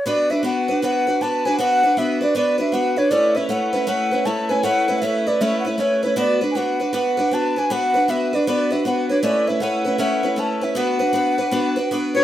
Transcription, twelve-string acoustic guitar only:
X:1
M:4/4
L:1/8
Q:"Swing" 1/4=157
K:Bm
V:1 name="Twelve-string acoustic guitar"
[B,DFB] [DFB] [B,DFB] [DFB] [B,DFB] [DFB] [B,DFB] [DFB] | [B,DFB] [DFB] [B,DFB] [DFB] [B,DFB] [DFB] [B,DFB] [DFB] | [A,CEB] [CEB] [A,CEB] [CEB] [A,CEB] [CEB] [A,CEB] [CEB] | [A,CEB] [CEB] [A,CEB] [CEB] [A,CEB] [CEB] [A,CEB] [CEB] |
[B,DFB] [DFB] [B,DFB] [DFB] [B,DFB] [DFB] [B,DFB] [DFB] | [B,DFB] [DFB] [B,DFB] [DFB] [B,DFB] [DFB] [B,DFB] [DFB] | [A,CEB] [CEB] [A,CEB] [CEB] [A,CEB] [CEB] [A,CEB] [CEB] | [B,DFB] [DFB] [B,DFB] [DFB] [B,DFB] [DFB] [B,DFB] [DFB] |]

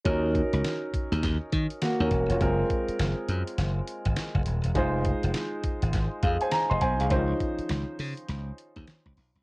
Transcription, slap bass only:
X:1
M:4/4
L:1/16
Q:"Swing 16ths" 1/4=102
K:Ebdor
V:1 name="Slap bass" clef=bass
E,,3 D,, z3 E,, E,, z E, z2 E,, _F,,, =F,,, | G,,,2 z2 G,,, z G,, z G,,,2 z A,,, z G,,, E,,, _F,,, | F,,,3 F,,, z3 A,,, A,,, z F,, z2 F,,, _C,, =C,, | D,,2 z2 D,, z D, z D,,2 z E,, z D,, _C,, =C,, |]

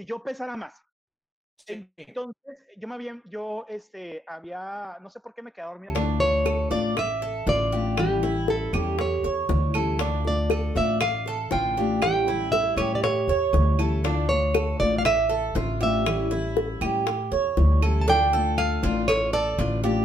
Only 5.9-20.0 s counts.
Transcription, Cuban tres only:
X:1
M:4/4
L:1/8
Q:1/4=119
K:Dm
V:1 name="Cuban tres"
D2 A d2 A F G- | G E2 G2 ^c2 A | D2 A d2 A F G- | G E2 G2 ^c2 A |
D2 A d2 A F G- | G E2 G2 ^c2 A | D A2 F2 A F G |]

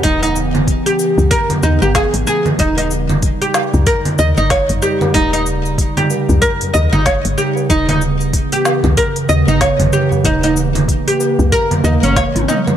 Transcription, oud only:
X:1
M:4/4
L:1/16
Q:"Swing 16ths" 1/4=94
K:none
V:1 name="Oud"
_E E z3 G3 _B z E G _A z A z | _E E z3 G3 _B z _e E _d z G2 | _E E z3 G3 _B z _e E _d z G2 | _E E z3 G3 _B z _e E _d z G2 |
_E E z3 G3 _B z E _D _d z E z |]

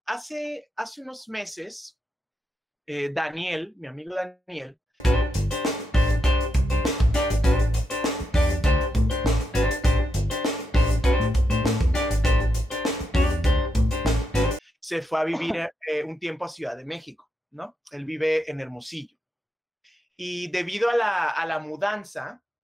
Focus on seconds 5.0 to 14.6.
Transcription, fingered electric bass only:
X:1
M:4/4
L:1/16
Q:1/4=100
K:Am
V:1 name="Fingered electric bass" clef=bass
A,,, z G,,, z3 A,,,2 z2 C,,2 z A,,, z ^G,,, | A,,,3 z3 E,,2 D,, z A,, z A,,, z ^G,,, z | A,,, z G,,, z3 A,,,2 z A,, z A,, A,, E,, z ^G,,, | A,,,3 z3 E,,2 D,, z A,, z A,,, z ^G,,, z |]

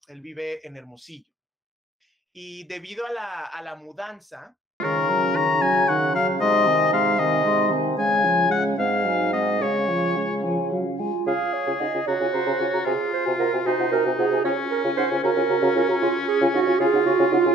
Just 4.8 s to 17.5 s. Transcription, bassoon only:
X:1
M:6/8
L:1/16
Q:3/8=76
K:Db
V:1 name="Bassoon" clef=bass
D,12 | C,12 | D,6 A,,6 | D,8- D,2 z2 |
D, z2 D, D, D, D, D, D, D, D, D, | C, z2 C, C, C, C, C, C, C, C, C, | D, z2 D, D, D, D, D, D, D, D, D, | D, z2 D, D, D, D, D, D, D, D, D, |]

